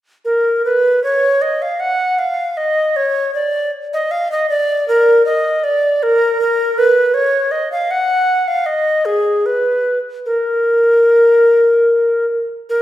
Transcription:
0, 0, Header, 1, 2, 480
1, 0, Start_track
1, 0, Tempo, 777202
1, 159, Time_signature, 4, 2, 24, 8
1, 2074, Tempo, 759494
1, 5434, Tempo, 806452
1, 7900, End_track
2, 0, Start_track
2, 0, Title_t, "Recorder"
2, 0, Program_c, 0, 74
2, 154, Note_on_c, 0, 70, 64
2, 385, Note_off_c, 0, 70, 0
2, 402, Note_on_c, 0, 71, 70
2, 637, Note_off_c, 0, 71, 0
2, 641, Note_on_c, 0, 73, 71
2, 875, Note_on_c, 0, 75, 73
2, 884, Note_off_c, 0, 73, 0
2, 1000, Note_on_c, 0, 77, 68
2, 1010, Note_off_c, 0, 75, 0
2, 1112, Note_on_c, 0, 78, 83
2, 1121, Note_off_c, 0, 77, 0
2, 1350, Note_on_c, 0, 77, 71
2, 1359, Note_off_c, 0, 78, 0
2, 1589, Note_on_c, 0, 75, 82
2, 1598, Note_off_c, 0, 77, 0
2, 1830, Note_on_c, 0, 73, 80
2, 1839, Note_off_c, 0, 75, 0
2, 2062, Note_off_c, 0, 73, 0
2, 2066, Note_on_c, 0, 74, 82
2, 2295, Note_off_c, 0, 74, 0
2, 2438, Note_on_c, 0, 75, 82
2, 2551, Note_on_c, 0, 77, 98
2, 2560, Note_off_c, 0, 75, 0
2, 2674, Note_off_c, 0, 77, 0
2, 2681, Note_on_c, 0, 75, 87
2, 2788, Note_off_c, 0, 75, 0
2, 2792, Note_on_c, 0, 74, 97
2, 3030, Note_off_c, 0, 74, 0
2, 3037, Note_on_c, 0, 70, 87
2, 3270, Note_off_c, 0, 70, 0
2, 3274, Note_on_c, 0, 75, 84
2, 3514, Note_on_c, 0, 74, 77
2, 3523, Note_off_c, 0, 75, 0
2, 3762, Note_on_c, 0, 70, 90
2, 3771, Note_off_c, 0, 74, 0
2, 3999, Note_off_c, 0, 70, 0
2, 4003, Note_on_c, 0, 70, 101
2, 4236, Note_on_c, 0, 71, 93
2, 4246, Note_off_c, 0, 70, 0
2, 4465, Note_on_c, 0, 73, 91
2, 4474, Note_off_c, 0, 71, 0
2, 4700, Note_on_c, 0, 75, 82
2, 4710, Note_off_c, 0, 73, 0
2, 4825, Note_off_c, 0, 75, 0
2, 4830, Note_on_c, 0, 77, 77
2, 4949, Note_on_c, 0, 78, 91
2, 4959, Note_off_c, 0, 77, 0
2, 5309, Note_on_c, 0, 77, 75
2, 5318, Note_off_c, 0, 78, 0
2, 5425, Note_on_c, 0, 75, 75
2, 5435, Note_off_c, 0, 77, 0
2, 5659, Note_on_c, 0, 68, 61
2, 5668, Note_off_c, 0, 75, 0
2, 5901, Note_on_c, 0, 71, 55
2, 5909, Note_off_c, 0, 68, 0
2, 6215, Note_off_c, 0, 71, 0
2, 6377, Note_on_c, 0, 70, 53
2, 7566, Note_off_c, 0, 70, 0
2, 7827, Note_on_c, 0, 70, 73
2, 7900, Note_off_c, 0, 70, 0
2, 7900, End_track
0, 0, End_of_file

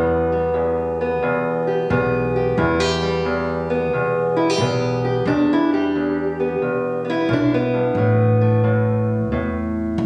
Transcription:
0, 0, Header, 1, 3, 480
1, 0, Start_track
1, 0, Key_signature, 1, "minor"
1, 0, Tempo, 674157
1, 1833, Time_signature, 4, 2, 24, 8
1, 7162, End_track
2, 0, Start_track
2, 0, Title_t, "Steel-string acoustic guitar"
2, 0, Program_c, 0, 25
2, 0, Note_on_c, 0, 40, 66
2, 0, Note_on_c, 0, 52, 46
2, 0, Note_on_c, 0, 55, 48
2, 0, Note_on_c, 0, 59, 90
2, 227, Note_off_c, 0, 55, 0
2, 230, Note_on_c, 0, 55, 46
2, 381, Note_off_c, 0, 40, 0
2, 384, Note_on_c, 0, 40, 64
2, 506, Note_off_c, 0, 52, 0
2, 710, Note_off_c, 0, 59, 0
2, 718, Note_on_c, 0, 59, 42
2, 870, Note_off_c, 0, 40, 0
2, 873, Note_on_c, 0, 40, 64
2, 1191, Note_on_c, 0, 67, 44
2, 1350, Note_off_c, 0, 40, 0
2, 1353, Note_on_c, 0, 40, 73
2, 1359, Note_off_c, 0, 59, 0
2, 1362, Note_on_c, 0, 59, 51
2, 1677, Note_off_c, 0, 67, 0
2, 1679, Note_on_c, 0, 67, 47
2, 1831, Note_off_c, 0, 40, 0
2, 1834, Note_on_c, 0, 40, 72
2, 1836, Note_off_c, 0, 67, 0
2, 1838, Note_on_c, 0, 64, 60
2, 1994, Note_off_c, 0, 64, 0
2, 1994, Note_on_c, 0, 67, 49
2, 2148, Note_off_c, 0, 55, 0
2, 2150, Note_on_c, 0, 55, 56
2, 2313, Note_off_c, 0, 40, 0
2, 2316, Note_on_c, 0, 40, 66
2, 2632, Note_off_c, 0, 59, 0
2, 2634, Note_on_c, 0, 59, 56
2, 2797, Note_off_c, 0, 40, 0
2, 2800, Note_on_c, 0, 40, 59
2, 3105, Note_off_c, 0, 67, 0
2, 3108, Note_on_c, 0, 64, 56
2, 3201, Note_off_c, 0, 64, 0
2, 3201, Note_on_c, 0, 67, 52
2, 3271, Note_off_c, 0, 40, 0
2, 3274, Note_off_c, 0, 59, 0
2, 3279, Note_on_c, 0, 40, 69
2, 3283, Note_on_c, 0, 59, 58
2, 3585, Note_off_c, 0, 67, 0
2, 3593, Note_on_c, 0, 67, 57
2, 3738, Note_off_c, 0, 67, 0
2, 3744, Note_off_c, 0, 40, 0
2, 3752, Note_on_c, 0, 40, 71
2, 3753, Note_off_c, 0, 59, 0
2, 3756, Note_on_c, 0, 62, 89
2, 3936, Note_on_c, 0, 64, 79
2, 4067, Note_off_c, 0, 55, 0
2, 4074, Note_on_c, 0, 55, 43
2, 4082, Note_off_c, 0, 64, 0
2, 4085, Note_on_c, 0, 67, 82
2, 4231, Note_off_c, 0, 40, 0
2, 4239, Note_on_c, 0, 40, 62
2, 4394, Note_off_c, 0, 62, 0
2, 4555, Note_on_c, 0, 59, 43
2, 4705, Note_off_c, 0, 40, 0
2, 4714, Note_on_c, 0, 40, 55
2, 5009, Note_off_c, 0, 59, 0
2, 5018, Note_on_c, 0, 59, 42
2, 5041, Note_off_c, 0, 67, 0
2, 5053, Note_on_c, 0, 64, 87
2, 5186, Note_off_c, 0, 40, 0
2, 5189, Note_on_c, 0, 42, 60
2, 5191, Note_off_c, 0, 59, 0
2, 5221, Note_on_c, 0, 62, 85
2, 5368, Note_off_c, 0, 62, 0
2, 5370, Note_on_c, 0, 59, 84
2, 5503, Note_off_c, 0, 42, 0
2, 5509, Note_on_c, 0, 43, 59
2, 5676, Note_on_c, 0, 45, 65
2, 5678, Note_off_c, 0, 43, 0
2, 5681, Note_off_c, 0, 55, 0
2, 5684, Note_on_c, 0, 57, 43
2, 5685, Note_off_c, 0, 64, 0
2, 5982, Note_off_c, 0, 57, 0
2, 5991, Note_on_c, 0, 57, 43
2, 6141, Note_off_c, 0, 45, 0
2, 6150, Note_on_c, 0, 45, 67
2, 6627, Note_off_c, 0, 45, 0
2, 6635, Note_on_c, 0, 45, 68
2, 6806, Note_off_c, 0, 59, 0
2, 7162, Note_off_c, 0, 45, 0
2, 7162, Note_off_c, 0, 57, 0
2, 7162, End_track
3, 0, Start_track
3, 0, Title_t, "Upright bass"
3, 0, Program_c, 1, 32
3, 0, Note_on_c, 1, 40, 89
3, 877, Note_off_c, 1, 40, 0
3, 877, Note_on_c, 1, 35, 85
3, 1327, Note_off_c, 1, 35, 0
3, 1356, Note_on_c, 1, 35, 91
3, 1806, Note_off_c, 1, 35, 0
3, 1833, Note_on_c, 1, 40, 91
3, 2793, Note_off_c, 1, 40, 0
3, 2793, Note_on_c, 1, 35, 89
3, 3244, Note_off_c, 1, 35, 0
3, 3262, Note_on_c, 1, 35, 82
3, 3719, Note_off_c, 1, 35, 0
3, 3741, Note_on_c, 1, 40, 83
3, 4703, Note_off_c, 1, 40, 0
3, 4703, Note_on_c, 1, 35, 76
3, 5161, Note_off_c, 1, 35, 0
3, 5187, Note_on_c, 1, 35, 84
3, 5644, Note_off_c, 1, 35, 0
3, 5658, Note_on_c, 1, 33, 80
3, 6626, Note_off_c, 1, 33, 0
3, 6626, Note_on_c, 1, 40, 80
3, 7085, Note_off_c, 1, 40, 0
3, 7106, Note_on_c, 1, 30, 94
3, 7162, Note_off_c, 1, 30, 0
3, 7162, End_track
0, 0, End_of_file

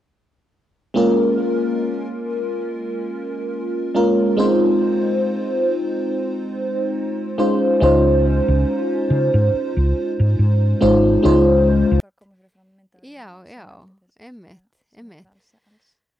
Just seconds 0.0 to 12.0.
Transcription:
0, 0, Header, 1, 4, 480
1, 0, Start_track
1, 0, Tempo, 857143
1, 538, Time_signature, 4, 2, 24, 8
1, 6722, End_track
2, 0, Start_track
2, 0, Title_t, "FM electric piano"
2, 0, Program_c, 0, 5
2, 527, Note_on_c, 0, 56, 73
2, 530, Note_on_c, 0, 58, 68
2, 536, Note_on_c, 0, 61, 67
2, 539, Note_on_c, 0, 65, 70
2, 544, Note_on_c, 0, 70, 81
2, 643, Control_c, 0, 64, 127
2, 2187, Note_off_c, 0, 56, 0
2, 2188, Note_off_c, 0, 58, 0
2, 2191, Note_off_c, 0, 61, 0
2, 2192, Note_off_c, 0, 65, 0
2, 2195, Note_off_c, 0, 70, 0
2, 2209, Note_on_c, 0, 56, 68
2, 2212, Note_on_c, 0, 58, 61
2, 2214, Note_on_c, 0, 61, 62
2, 2217, Note_on_c, 0, 65, 64
2, 2219, Note_on_c, 0, 70, 74
2, 2428, Note_off_c, 0, 56, 0
2, 2429, Note_off_c, 0, 58, 0
2, 2430, Note_off_c, 0, 61, 0
2, 2431, Note_off_c, 0, 65, 0
2, 2432, Note_off_c, 0, 70, 0
2, 2446, Note_on_c, 0, 56, 76
2, 2450, Note_on_c, 0, 60, 70
2, 2453, Note_on_c, 0, 63, 69
2, 2457, Note_on_c, 0, 65, 68
2, 2462, Note_on_c, 0, 72, 82
2, 2466, Control_c, 0, 64, 0
2, 2568, Control_c, 0, 64, 127
2, 4106, Note_off_c, 0, 56, 0
2, 4108, Note_off_c, 0, 60, 0
2, 4109, Note_off_c, 0, 63, 0
2, 4111, Note_off_c, 0, 65, 0
2, 4114, Note_off_c, 0, 72, 0
2, 4133, Note_on_c, 0, 56, 71
2, 4134, Note_on_c, 0, 61, 61
2, 4138, Note_on_c, 0, 63, 63
2, 4140, Note_on_c, 0, 65, 64
2, 4142, Note_on_c, 0, 72, 77
2, 4146, Control_c, 0, 64, 0
2, 4249, Control_c, 0, 64, 127
2, 4349, Note_off_c, 0, 56, 0
2, 4350, Note_off_c, 0, 61, 0
2, 4352, Note_off_c, 0, 63, 0
2, 4353, Note_off_c, 0, 65, 0
2, 4354, Note_off_c, 0, 72, 0
2, 4370, Note_on_c, 0, 56, 78
2, 4373, Note_on_c, 0, 61, 71
2, 4378, Note_on_c, 0, 63, 72
2, 4381, Note_on_c, 0, 65, 72
2, 4385, Note_on_c, 0, 72, 85
2, 6028, Note_off_c, 0, 56, 0
2, 6030, Note_off_c, 0, 61, 0
2, 6032, Note_off_c, 0, 63, 0
2, 6033, Note_off_c, 0, 65, 0
2, 6036, Note_off_c, 0, 72, 0
2, 6052, Note_on_c, 0, 56, 70
2, 6053, Note_on_c, 0, 61, 62
2, 6055, Note_on_c, 0, 63, 65
2, 6058, Note_on_c, 0, 65, 65
2, 6060, Note_on_c, 0, 72, 76
2, 6269, Note_off_c, 0, 56, 0
2, 6270, Note_off_c, 0, 61, 0
2, 6270, Note_off_c, 0, 63, 0
2, 6272, Note_off_c, 0, 65, 0
2, 6273, Note_off_c, 0, 72, 0
2, 6286, Note_on_c, 0, 56, 80
2, 6290, Note_on_c, 0, 61, 71
2, 6294, Note_on_c, 0, 63, 73
2, 6300, Note_on_c, 0, 65, 71
2, 6303, Note_on_c, 0, 72, 86
2, 6722, Note_off_c, 0, 56, 0
2, 6722, Note_off_c, 0, 61, 0
2, 6722, Note_off_c, 0, 63, 0
2, 6722, Note_off_c, 0, 65, 0
2, 6722, Note_off_c, 0, 72, 0
2, 6722, End_track
3, 0, Start_track
3, 0, Title_t, "Fretless electric bass"
3, 0, Program_c, 1, 35
3, 4378, Note_on_c, 1, 37, 90
3, 4699, Note_off_c, 1, 37, 0
3, 4750, Note_on_c, 1, 37, 85
3, 4832, Note_off_c, 1, 37, 0
3, 5098, Note_on_c, 1, 49, 86
3, 5198, Note_off_c, 1, 49, 0
3, 5230, Note_on_c, 1, 44, 95
3, 5312, Note_off_c, 1, 44, 0
3, 5469, Note_on_c, 1, 37, 83
3, 5551, Note_off_c, 1, 37, 0
3, 5709, Note_on_c, 1, 44, 86
3, 5791, Note_off_c, 1, 44, 0
3, 5817, Note_on_c, 1, 44, 92
3, 6005, Note_off_c, 1, 44, 0
3, 6059, Note_on_c, 1, 32, 90
3, 6246, Note_off_c, 1, 32, 0
3, 6298, Note_on_c, 1, 37, 93
3, 6619, Note_off_c, 1, 37, 0
3, 6671, Note_on_c, 1, 37, 84
3, 6722, Note_off_c, 1, 37, 0
3, 6722, End_track
4, 0, Start_track
4, 0, Title_t, "Muted fretless electric bass strokes"
4, 5338, Note_on_c, 9, 29, 42
4, 5394, Note_off_c, 9, 29, 0
4, 6722, End_track
0, 0, End_of_file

